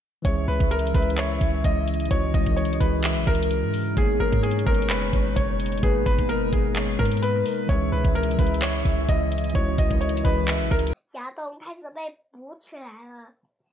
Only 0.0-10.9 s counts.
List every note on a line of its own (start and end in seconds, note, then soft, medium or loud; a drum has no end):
0.22 0.47 C#2 loud
0.22 3.93 C#3 medium
0.22 0.67 E3 loud
0.22 3.93 E3 medium
0.22 0.68 G#3 loud
0.22 10.93 G#3 medium
0.22 0.69 C#4 loud
0.22 3.93 E4 medium
0.22 0.44 C#5 medium
0.22 2.07 E5 loud
0.22 kick loud
0.22 closed hi-hat medium
0.27 0.69 E4 medium
0.27 0.70 G#4 loud
0.48 0.60 C#2 loud
0.48 0.67 B4 medium
0.60 0.93 C#2 loud
0.60 kick loud
0.71 0.91 A#4 medium
0.71 closed hi-hat medium
0.79 closed hi-hat medium
0.87 closed hi-hat medium
0.92 1.39 C#2 loud
0.92 1.52 E3 medium
0.92 1.52 G#3 medium
0.92 1.53 C#4 medium
0.92 1.14 B4 medium
0.92 kick loud
0.92 closed hi-hat medium
0.96 1.54 E4 medium
0.96 1.55 G#4 medium
1.02 closed hi-hat soft
1.10 closed hi-hat soft
1.18 1.62 C#5 medium
1.18 clap loud
1.18 closed hi-hat medium
1.41 1.63 C#2 loud
1.41 kick medium
1.41 closed hi-hat medium
1.64 2.09 C#2 loud
1.64 2.08 D#5 medium
1.64 kick loud
1.64 closed hi-hat medium
1.88 closed hi-hat medium
1.94 closed hi-hat medium
2.00 closed hi-hat medium
2.05 2.31 E3 loud
2.05 closed hi-hat soft
2.09 2.33 C#2 loud
2.09 2.32 G#3 loud
2.09 2.33 C#4 medium
2.09 2.33 E4 medium
2.09 2.30 C#5 medium
2.09 3.00 D#5 loud
2.09 kick loud
2.09 closed hi-hat medium
2.14 2.34 F#4 loud
2.34 2.79 C#2 loud
2.34 2.54 D#5 medium
2.34 kick loud
2.34 closed hi-hat medium
2.44 2.67 E3 medium
2.44 2.67 G#3 medium
2.44 2.68 C#4 medium
2.44 kick loud
2.48 2.69 E4 medium
2.48 2.70 A#4 medium
2.56 2.76 C#5 medium
2.56 closed hi-hat soft
2.65 closed hi-hat medium
2.73 closed hi-hat medium
2.78 3.18 C#2 loud
2.78 3.38 E3 medium
2.78 3.38 G#3 medium
2.78 3.39 C#4 medium
2.78 3.24 B4 medium
2.78 kick loud
2.78 closed hi-hat medium
2.82 3.40 E4 medium
2.82 3.41 G#4 medium
3.04 3.48 E5 medium
3.04 clap loud
3.04 closed hi-hat medium
3.16 3.27 B1 loud
3.27 3.64 C#2 loud
3.27 3.93 A#4 medium
3.27 kick medium
3.27 closed hi-hat medium
3.35 closed hi-hat medium
3.43 closed hi-hat medium
3.51 closed hi-hat medium
3.63 3.95 G#2 loud
3.74 open hi-hat medium
3.94 4.19 G#1 loud
3.94 7.65 B2 medium
3.94 4.39 G#3 loud
3.94 4.40 A#3 loud
3.94 4.41 B3 medium
3.94 7.65 D#4 medium
3.94 4.17 G#4 medium
3.94 5.79 C#5 loud
3.94 kick loud
3.94 closed hi-hat medium
3.99 4.41 D#4 loud
3.99 4.42 G#4 loud
4.20 4.32 G#1 loud
4.20 4.40 A#4 medium
4.32 4.65 G#2 loud
4.32 kick loud
4.43 4.63 G#4 medium
4.43 closed hi-hat medium
4.51 closed hi-hat medium
4.59 closed hi-hat medium
4.63 4.91 G#1 loud
4.63 5.24 G#3 medium
4.63 5.25 B3 medium
4.63 4.86 A#4 loud
4.63 kick loud
4.63 closed hi-hat medium
4.68 5.26 D#4 medium
4.68 5.27 B4 medium
4.74 closed hi-hat soft
4.82 closed hi-hat soft
4.89 5.12 F#1 loud
4.89 5.33 B4 medium
4.89 clap loud
4.89 closed hi-hat medium
5.13 5.35 G#1 loud
5.13 kick medium
5.13 closed hi-hat medium
5.36 5.81 F#1 loud
5.36 5.80 C#5 medium
5.36 kick loud
5.36 closed hi-hat medium
5.60 closed hi-hat medium
5.66 closed hi-hat medium
5.72 closed hi-hat medium
5.78 6.03 G#3 loud
5.78 closed hi-hat soft
5.82 6.05 G#1 loud
5.82 6.04 A#3 loud
5.82 6.05 B3 medium
5.82 6.06 D#4 medium
5.82 6.02 G#4 medium
5.82 6.72 B4 loud
5.82 kick loud
5.82 closed hi-hat medium
5.86 6.06 B4 loud
6.06 6.43 G#1 loud
6.06 6.26 B4 medium
6.06 kick loud
6.06 closed hi-hat medium
6.16 6.39 G#3 medium
6.16 6.40 A#3 medium
6.16 6.40 B3 medium
6.16 kick loud
6.21 6.41 D#4 medium
6.21 6.42 G#4 medium
6.29 6.49 A#4 medium
6.29 closed hi-hat medium
6.42 6.52 F#1 loud
6.50 6.97 G#1 loud
6.50 7.10 G#3 medium
6.50 7.11 B3 medium
6.50 6.96 G#4 medium
6.50 7.11 A#4 medium
6.50 kick loud
6.50 closed hi-hat medium
6.54 7.12 D#4 medium
6.54 7.13 B4 medium
6.76 7.20 C#5 medium
6.76 clap loud
6.76 closed hi-hat medium
6.99 7.44 G#2 loud
6.99 7.19 A#4 medium
6.99 kick medium
6.99 closed hi-hat medium
7.05 closed hi-hat medium
7.12 closed hi-hat medium
7.17 closed hi-hat medium
7.22 7.66 B4 medium
7.22 7.45 B4 medium
7.22 closed hi-hat loud
7.46 7.68 A#4 medium
7.46 open hi-hat medium
7.66 7.91 C#2 loud
7.66 10.93 C#3 medium
7.66 8.11 E3 loud
7.66 10.93 E3 medium
7.66 8.12 G#3 medium
7.66 8.13 C#4 medium
7.66 10.93 E4 medium
7.66 7.88 C#5 medium
7.66 9.51 E5 loud
7.66 kick loud
7.66 closed hi-hat medium
7.71 8.14 E4 medium
7.71 8.14 G#4 loud
7.92 8.04 C#2 loud
7.92 8.12 B4 medium
8.05 8.37 C#2 loud
8.05 kick loud
8.15 8.35 A#4 medium
8.15 closed hi-hat medium
8.23 closed hi-hat medium
8.31 closed hi-hat medium
8.36 8.83 C#2 loud
8.36 8.96 E3 medium
8.36 8.97 G#3 medium
8.36 8.97 C#4 medium
8.36 8.58 B4 medium
8.36 kick loud
8.36 closed hi-hat medium
8.40 8.98 E4 medium
8.40 8.99 G#4 medium
8.47 closed hi-hat soft
8.54 closed hi-hat soft
8.62 9.06 C#5 medium
8.62 clap loud
8.62 closed hi-hat medium
8.85 9.08 C#2 loud
8.85 kick medium
8.85 closed hi-hat medium
9.09 9.53 C#2 loud
9.09 9.53 D#5 medium
9.09 kick loud
9.09 closed hi-hat medium
9.32 closed hi-hat medium
9.38 closed hi-hat medium
9.44 closed hi-hat medium
9.50 9.75 E3 loud
9.50 closed hi-hat soft
9.54 9.77 C#2 loud
9.54 9.76 G#3 loud
9.54 9.77 C#4 medium
9.54 9.78 E4 medium
9.54 9.74 C#5 medium
9.54 10.44 D#5 loud
9.54 kick loud
9.54 closed hi-hat medium
9.58 9.78 F#4 loud
9.78 10.23 C#2 loud
9.78 9.98 D#5 medium
9.78 kick loud
9.78 closed hi-hat medium
9.88 10.11 E3 medium
9.88 10.12 G#3 medium
9.88 10.12 C#4 medium
9.88 kick loud
9.92 10.13 E4 medium
9.92 10.14 A#4 medium
10.01 10.21 C#5 medium
10.01 closed hi-hat soft
10.09 closed hi-hat medium
10.17 closed hi-hat medium
10.22 10.62 C#2 loud
10.22 10.82 E3 medium
10.22 10.83 G#3 medium
10.22 10.83 C#4 medium
10.22 10.68 B4 medium
10.22 kick loud
10.22 closed hi-hat loud
10.26 10.84 E4 medium
10.26 10.85 G#4 medium
10.48 10.92 E5 medium
10.48 clap loud
10.48 closed hi-hat medium
10.60 10.71 B1 loud
10.71 10.93 C#2 loud
10.71 10.93 A#4 medium
10.71 kick medium
10.71 closed hi-hat medium
10.79 closed hi-hat medium
10.87 closed hi-hat medium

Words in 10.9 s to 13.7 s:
牙洞开始被补起来了。